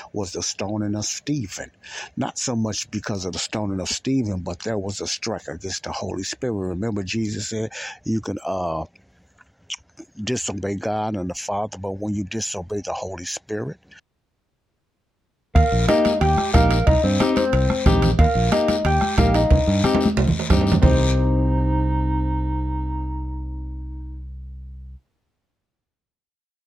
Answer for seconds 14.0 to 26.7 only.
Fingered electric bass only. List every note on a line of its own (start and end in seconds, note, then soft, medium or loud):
15.55 15.62 D#2 loud
15.72 15.85 A#1 medium
16.21 16.34 D#2 medium
16.54 16.81 A#1 medium
16.87 16.94 C2 loud
17.04 17.17 G2 medium
17.53 17.66 C2 medium
17.86 18.12 A#1 medium
18.19 18.25 D#2 loud
18.35 18.48 A#1 medium
18.85 18.98 D#2 medium
19.18 19.44 A#1 medium
19.51 19.57 C2 loud
19.67 19.81 G2 medium
20.17 20.30 C2 medium
20.50 20.77 G2 medium
20.83 24.94 C2 medium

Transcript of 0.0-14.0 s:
was the stoning of Stephen. Not so much because of the stoning of Stephen, but there was a strike against the Holy Spirit. Remember, Jesus said you can uh, disobey God and the Father, but when you disobey the Holy Spirit,